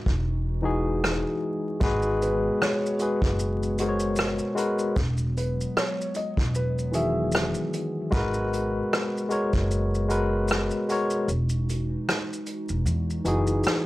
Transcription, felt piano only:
2.22 2.57 B4 medium
2.63 2.97 C#5 medium
3.02 3.75 B4 medium
3.80 4.15 G#4 medium
5.37 5.72 B4 medium
5.78 6.16 C#5 medium
6.16 6.51 D#5 medium
6.56 6.91 B4 medium
6.95 7.54 E5 medium

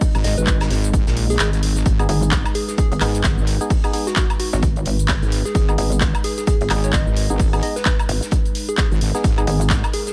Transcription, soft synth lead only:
0.24 0.35 D#5 medium
0.38 0.57 B4 medium
1.30 1.36 G#4 medium
1.40 1.48 G#4 medium
2.55 2.64 G#4 medium
2.68 2.75 G#4 medium
2.78 2.87 G#4 medium
2.92 2.98 G#4 medium
4.07 4.13 F#4 medium
4.17 4.25 F#4 medium
4.40 4.48 F#4 medium
4.53 4.59 F#4 medium
5.45 5.78 G#4 medium
6.24 6.33 G#4 medium
6.38 6.44 G#4 medium
6.47 6.56 G#4 medium
6.61 6.67 G#4 medium
6.84 6.92 C#5 medium
6.94 7.40 D#5 medium
7.63 7.74 D#5 medium
7.76 7.95 B4 medium
8.69 8.75 G#4 medium
8.78 8.87 G#4 medium
9.94 10.02 G#4 medium
10.07 10.12 G#4 medium

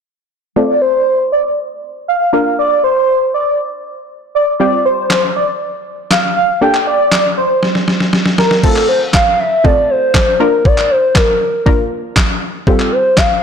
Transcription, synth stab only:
0.56 2.29 A3 medium
0.56 2.30 C4 medium
0.56 2.30 F4 medium
0.56 2.30 A4 medium
2.33 4.31 A#3 medium
2.33 4.31 D4 medium
2.33 4.31 F4 medium
2.33 4.31 A#4 medium
4.60 6.58 G3 medium
4.60 6.58 C4 medium
4.60 6.58 F4 medium
4.60 6.58 G4 medium
6.61 8.59 A#3 medium
6.61 8.59 D4 medium
6.61 8.60 G4 medium
6.61 8.60 A4 medium
8.63 9.40 A3 medium
8.63 9.40 C4 medium
8.63 9.40 F4 medium
8.63 9.40 A4 medium
9.64 10.40 A3 medium
9.64 10.40 C4 medium
9.64 10.39 F4 medium
9.64 10.40 A4 medium
10.40 11.21 A#3 medium
10.40 11.21 D4 medium
10.40 11.21 F4 medium
10.40 11.21 A#4 medium
11.66 12.42 A#3 medium
11.66 12.42 D4 medium
11.66 12.42 F4 medium
11.66 12.42 A#4 medium
12.67 13.43 G3 medium
12.67 13.43 C4 medium
12.67 13.43 F4 medium
12.67 13.43 G4 medium

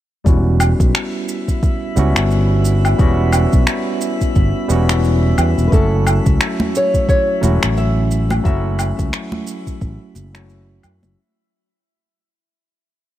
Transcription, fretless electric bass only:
0.26 0.73 E1 medium
0.80 0.91 B1 medium
1.97 2.12 C#2 loud
2.17 2.94 G1 medium
3.00 3.46 E1 medium
3.53 3.64 B1 medium
4.36 4.51 G1 medium
4.70 5.33 E1 medium
5.38 5.53 E2 loud
5.58 5.69 E1 medium
5.73 6.19 F#1 medium
6.27 6.37 C#2 medium
7.44 7.58 E1 loud
7.64 8.40 A1 medium
8.45 8.91 F#1 medium
8.99 9.10 C#2 medium
9.82 9.97 A1 loud
10.16 10.78 F#1 medium
10.84 10.99 F#2 loud
11.04 11.14 F#1 medium

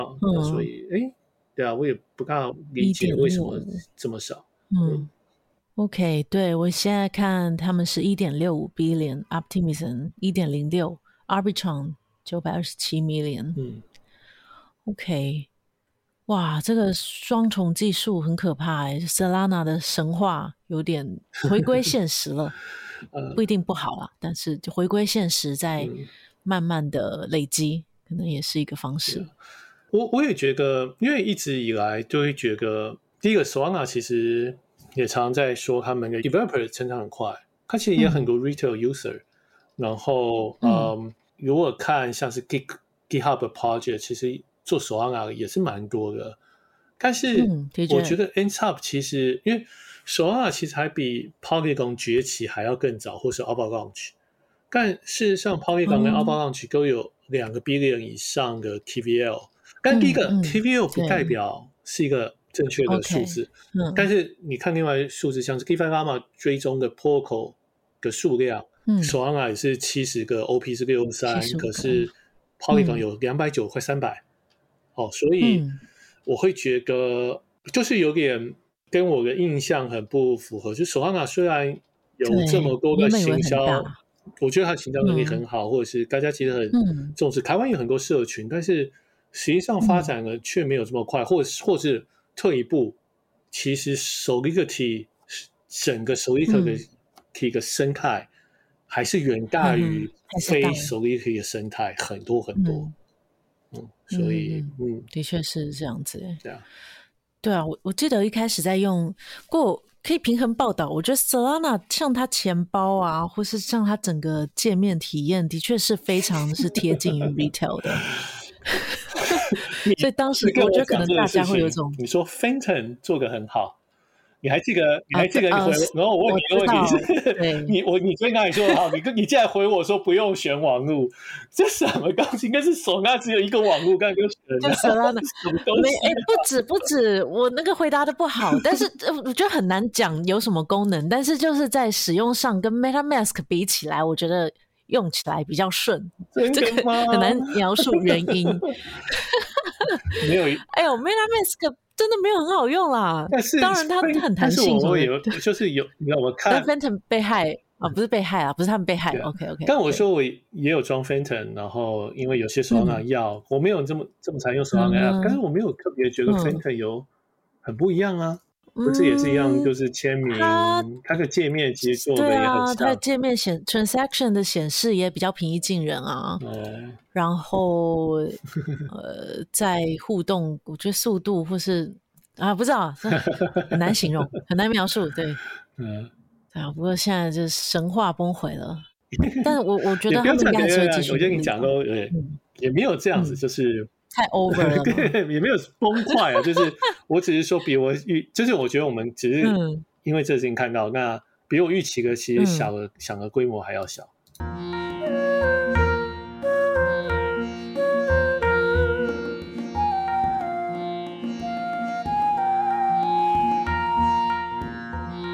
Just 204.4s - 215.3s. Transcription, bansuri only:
205.01 205.10 D#5 medium
205.09 205.45 C#5 loud
205.43 205.76 C5 medium
205.78 206.08 A#4 medium
206.43 206.77 C#5 loud
206.75 207.03 C5 medium
207.03 207.10 C5 medium
207.08 207.42 A#4 medium
207.76 208.09 C#5 loud
208.08 208.40 C5 loud
208.41 209.38 A#4 medium
209.76 209.93 G#5 medium
209.92 210.42 G5 medium
210.41 211.07 F5 medium
211.41 212.02 F5 medium
212.05 212.39 G#5 medium
212.38 213.05 G5 medium
213.03 213.65 G#5 medium
213.66 214.58 A#5 medium

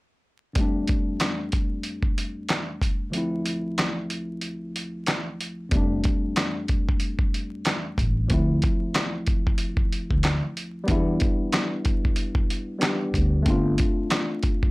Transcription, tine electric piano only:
0.53 3.09 F2 medium
0.53 3.10 G3 medium
0.53 3.11 A3 medium
0.59 3.12 C4 medium
0.59 3.12 D4 medium
3.10 5.66 D2 medium
3.10 5.67 F3 medium
3.10 5.68 A3 medium
3.16 5.69 C4 medium
3.16 5.70 E4 medium
5.69 8.25 F2 medium
5.69 8.26 G3 medium
5.69 8.27 A3 medium
5.75 8.28 C4 medium
5.75 8.28 D4 medium
8.26 10.82 D2 medium
8.26 10.83 F3 medium
8.26 10.84 A3 medium
8.32 10.85 C4 medium
8.32 10.86 E4 medium
10.84 12.76 G3 medium
10.84 12.77 B3 medium
10.89 12.78 D4 medium
10.89 12.79 E4 medium
12.78 13.44 G3 medium
12.78 13.45 B3 medium
12.78 13.46 D4 soft
12.78 13.46 G4 medium
13.43 14.71 A3 medium
13.43 14.71 C4 medium
13.48 14.71 D4 medium
13.48 14.71 F4 medium

